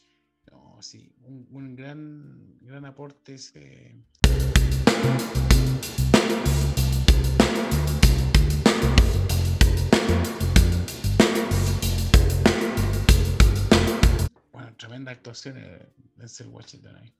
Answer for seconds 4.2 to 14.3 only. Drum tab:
HH |xxxx-xxxxxxx-xox|xxxx-xxxxxxx-xox|xxxx-xxxxxxx-xox|xxxx-xxxxxxx-xxx|
SD |----o-------o---|----o-------o---|----o-------o---|----o-------o---|
BD |o-o-----o-------|--o-----o-o---o-|--o-----o-------|--o-----o-o---o-|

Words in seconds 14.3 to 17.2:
bueno, tremenda actuación de Denzel Washington ahí.